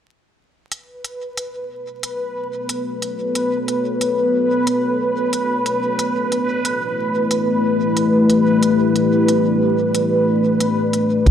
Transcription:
0.71 B3 B4, closed hi-hat
0.78 F#4
0.97 A4
1.04 closed hi-hat
1.10 C#5
1.37 closed hi-hat
1.82 D5
2.03 closed hi-hat
2.69 closed hi-hat
3.02 closed hi-hat
3.35 closed hi-hat
3.68 closed hi-hat
4.01 closed hi-hat
4.67 closed hi-hat
5.33 closed hi-hat
5.66 closed hi-hat
5.99 A3, closed hi-hat
6.08 E4
6.32 closed hi-hat
6.60 G4
6.65 closed hi-hat
6.85 B4
7.31 closed hi-hat
7.97 closed hi-hat
8.30 closed hi-hat
8.63 closed hi-hat
8.96 closed hi-hat
9.29 closed hi-hat
9.95 closed hi-hat
10.60 closed hi-hat
10.93 closed hi-hat
11.26 B1 B3 F#5, kick, closed hi-hat

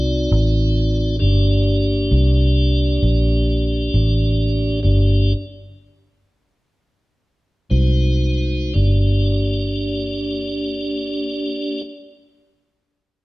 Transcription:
Already playing: C2 C4 D#4 F#4 D5
0.32 A1
1.19 G1 A#3 D4 G4 D5
2.11 C2
3.03 A#1
3.94 A1
4.83 G1 A#3 D4 G4 D5
7.70 C2 G#3 D#4 F#4 C5
8.74 G1 A#3 D4 G4 D5

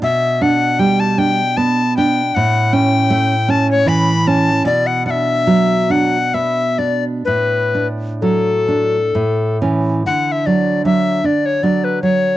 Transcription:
0.02 B2 E5
0.41 D4 F#5
0.79 G3 G5
1.00 A5
1.18 D4 G5
1.57 B3 A5
1.97 D4 G5
2.35 A2 F#5
2.73 C#4 G5
3.10 A3
3.48 C#4 A5
3.71 C#5
3.86 E3 B5
4.27 C#4 A5
4.65 B2 D5
4.87 F#5
5.06 D4 F#5
5.10 E5
5.47 F#3
5.90 D4 F#5
6.34 B3 E5
6.78 D4 D5
7.25 A2 B4
7.75 D4
8.21 F#3 A4
8.68 D4
9.15 A2
9.62 E3 C#4
10.06 D3 F#5
10.28 F#5
10.32 E5
10.46 F#3 D5
10.85 F#3 D4 E5
11.24 D4 D5
11.46 C#5
11.63 F#3 D4 D5
11.84 B4
12.02 F#3 C#5

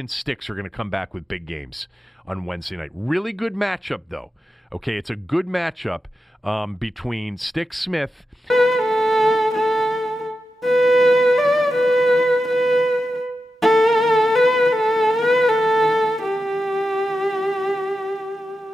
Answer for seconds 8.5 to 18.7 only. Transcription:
Already playing: B4
8.72 B4
8.79 A4
9.54 A4
10.64 B4
11.37 D5
11.74 B4
12.48 B4
13.62 A4
14.35 B4
14.65 B4
14.72 A4
15.10 B4
15.48 A4
16.22 G4

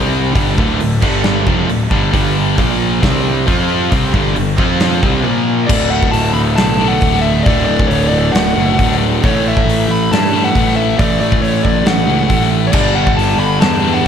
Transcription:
Already playing: C2 C3 G3 C4 G4 D5
0.34 G1 G2 D3 G3 D4 A4 E5, kick, open hi-hat
0.56 D1 D2 A2 D3, kick
0.80 D1 D2 A2, open hi-hat
1.01 G1 G2 D3 G3, kick, crash
1.24 snare
1.46 F1 F2 C3 F3 E5, kick
1.69 D1 D2 A2, open hi-hat
1.91 G1 G2 D3 G3, kick
2.12 G1 G2 D3 G3 A4, kick, open hi-hat
2.57 A#1 A#2 F3 A#3 F4 C5, kick, open hi-hat
3.01 C2 C3 G3 C4 G4 D5, kick, snare, open hi-hat
3.46 F2 F3 C4 F4, kick, open hi-hat
3.90 C2 C3 G3 C4 D4 A4, kick, open hi-hat
4.14 G1 G2 D3 G3, kick
4.36 G1 G2 D3, open hi-hat
4.58 F2 F3 C4 F4 G4, kick
4.80 snare, open hi-hat
5.02 C2 C3 G3 C4 D4 A4, kick
5.23 A#2 F3 A#3 F4 C5
5.67 D1 D2 A2 D4 A4 D5 E5, kick, crash
5.71 D3
5.90 F#5
6.03 kick
6.11 D1 A5, open hi-hat
6.33 D1 B5
6.56 B1 A5, snare, open hi-hat
6.79 A2 D3
6.83 D2
6.88 F#5
7.01 D1 D2 A2, kick, open hi-hat
7.06 D3
7.14 snare
7.21 E5
7.43 D1 D2 D5, kick, open hi-hat
7.48 A2 D3
7.65 D1 D5
7.80 kick
7.87 D1 C#5, open hi-hat
8.08 D1 D5
8.32 D1 F#5, open hi-hat
8.36 snare
8.55 F#1 A2 D3
8.60 D2
8.79 D1 D2 A2, kick, open hi-hat
8.84 D3
8.91 snare
9.22 A1 A2 E3 A3 E4 B4 C#5, kick, open hi-hat
9.48 E5
9.57 kick
9.66 A1, open hi-hat
9.88 A1 B5
10.11 G2 A5, snare, open hi-hat
10.32 A2 E3 A3
10.44 F#5
10.55 A1 A2 E3, kick, open hi-hat
10.59 A3
10.68 snare
10.76 E5
10.98 A1 A2 E3 A3 A4 D5, kick, open hi-hat
11.20 A1 D5
11.32 kick
11.42 A1 C#5, open hi-hat
11.64 A1 D5, kick
11.85 A1 F#5, snare, open hi-hat
12.07 C#2 A2 E3 A3
12.28 A1 A2 E3 A3, kick, open hi-hat
12.41 snare
12.67 C#5
12.72 G1 G2 D3 G3 D4 D5, kick, crash
12.77 G3
12.95 F#5
13.07 kick
13.17 G1 A5, open hi-hat
13.38 G1 B5
13.61 E2 A5, snare, open hi-hat
13.81 D3 G3
13.86 G2
13.94 F#5
14.04 G2

